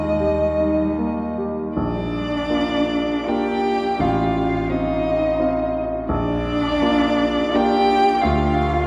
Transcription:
Already playing: D#2 G#3 D#4 D#5
0.20 G3 G4
0.60 D#4
0.98 A#3
1.38 G4
1.76 A#1 D4 D5
2.50 A#3 D4 F4
3.27 A#3 D4 F4 G4 G5
3.99 A1 F4 F5
4.69 C4 D#4 F4 D#5
5.40 C4 F4
6.09 A#1 D4 D5
6.81 A#3 D4 F4
7.54 A#3 D4 F4 G4 G5
8.22 D2 F4 F5

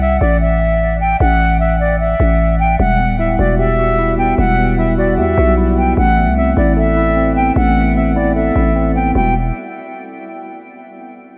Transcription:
Already playing: C2
0.01 E5
0.21 A1 D5
0.41 E5
1.01 G5
1.20 A1 F#5
1.60 E5
1.80 D5
2.00 E5
2.20 A1
2.60 G5
2.79 E1 G3 F#5
2.99 B3
3.09 D1
3.19 E4 E5
3.39 E1 F#4 D5
3.59 G4 E5
3.79 F#4
3.99 E4
4.18 B3 G5
4.38 E1 G3 F#5
4.58 B3
4.78 E4 E5
4.98 F#4 D5
5.18 E2 G4 E5
5.38 B1 F#4
5.58 E4
5.77 B3 G5
5.97 A1 A3 F#5
6.17 B3
6.27 C2
6.37 C4 E5
6.57 A1 E4 D5
6.77 A4 E5
6.97 E4
7.17 C4
7.36 B3 G5
7.56 A1 A3 F#5
7.76 B3
7.96 C4 E5
8.16 E4 D5
8.36 A4 E5
8.56 A1 E4
8.76 C4
8.95 B3 G5
9.15 E1 G3 B3 E4 F#4 G5

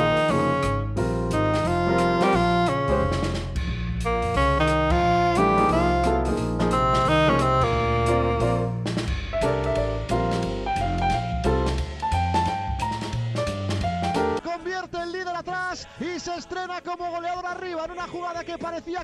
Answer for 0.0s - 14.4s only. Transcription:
Already playing: A#1 D#3 F3 A#3 D#4 G#4
0.17 muted upright bass stroke, open hi-hat
0.28 F1 C#3 F3 A#3 C#4 D#4 G#4, open hi-hat
0.63 G#1, cross-stick, closed hi-hat
0.96 A#1 G3 C4 F4 A#4, open hi-hat
1.30 G#1 D#3 D#4, closed hi-hat
1.54 snare, open hi-hat
1.64 F1 F3 F4, open hi-hat
1.87 G3 C4 F4 A#4
1.98 cross-stick, closed hi-hat
2.20 G3 C4 F4 G4 A#4, muted upright bass stroke, snare, open hi-hat
2.32 A#1 F3 F4, open hi-hat
2.66 C#3 C#4, closed hi-hat
2.88 G#3 C#4 G4 C5, kick, open hi-hat
3.00 F1
3.12 snare
3.23 snare
3.34 snare
3.55 F2, kick, crash
3.67 A#1
3.89 kick
4.00 closed hi-hat
4.05 A#2 A#3
4.22 F2, open hi-hat
4.34 C2 C#3 C#4, open hi-hat
4.58 D#3 D#4
4.68 cross-stick, closed hi-hat
4.90 F3 F4, kick, crash
5.01 A#1
5.35 E3 G3 A3 D4 G4, closed hi-hat
5.57 F3 A#3 D#4 G#4, open hi-hat
5.68 C2 F3, open hi-hat
5.72 F4
6.04 F#3 B3 E4 A4, cross-stick, closed hi-hat
6.25 F3 A#3 D#4 G#4, open hi-hat
6.36 A#1, open hi-hat
6.59 F3 A#3 D#4 G#4, snare
6.71 C3 C4, closed hi-hat
6.93 snare
7.05 C2 D#3, open hi-hat
7.09 D#4
7.27 C#3 F3 A#3 C#4 D#4 G#4
7.39 C3 C4, cross-stick, closed hi-hat
7.61 A#2 A#3, kick, crash
7.72 D2
8.06 C4 F4 A#4 D5, closed hi-hat
8.39 A#1 C4 F4 A#4 D5, open hi-hat
8.86 snare
8.97 snare
9.07 G1, kick, crash
9.33 E5
9.41 C2 D4 G4 A4 A#4, hi-hat pedal, ride
9.46 D5
9.64 E5, ride
9.75 A1 D5, ride
10.09 A#1 G3 C4 F4 A#4 F5, hi-hat pedal, ride
10.31 snare, ride
10.42 G1, ride
10.66 G5
10.76 F1, hi-hat pedal, ride
10.81 F5
10.98 G5, ride
11.10 A#1 F5, snare, ride
11.32 kick
11.44 C2 G3 C4 F4 A4 A5, hi-hat pedal, ride
11.66 snare, ride
11.77 D2, ride
12.00 A5, ride
12.11 F2 G5, hi-hat pedal, ride
12.34 A5, snare, ride
12.45 G2 G5, snare, ride
12.68 kick
12.79 A2 A#5, hi-hat pedal, ride
12.91 snare
13.01 snare, ride
13.12 A#2, ride
13.35 D5, snare
13.46 G2, hi-hat pedal, ride
13.69 snare
13.80 F2 F5, ride
14.02 G5, snare
14.14 E2 A3 D4 G4 A#4 G5, hi-hat pedal, ride

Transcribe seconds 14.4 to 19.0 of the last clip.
convierte en líder atrás y se estrena como goleador arriba en una jugada que parecía